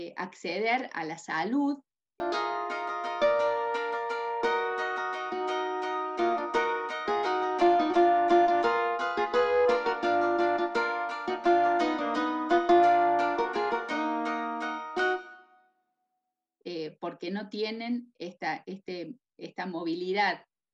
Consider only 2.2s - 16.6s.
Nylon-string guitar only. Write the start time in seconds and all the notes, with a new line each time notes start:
Already playing: F4
2.32 G#4
3.21 D5
4.43 A#4
5.32 F#4
6.19 F4
6.38 F4
6.55 A#4
7.08 G#4
7.25 F#4
7.61 F4
7.79 D#4
7.90 F#4
7.96 F4
8.30 F4
8.48 F4
8.64 A#4
9.17 G#4
9.34 B4
9.69 A#4
9.86 A#4
10.03 F4
10.38 F4
10.58 F4
10.75 A#4
11.27 F#4
11.45 F4
11.80 D#4
11.98 D4
12.16 D#4
12.51 F4
12.69 F4
13.38 A#4
13.55 G#4
13.72 A#4
13.91 D#4
14.96 F#4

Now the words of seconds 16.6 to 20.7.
porque no tienen esta, este, esta movilidad,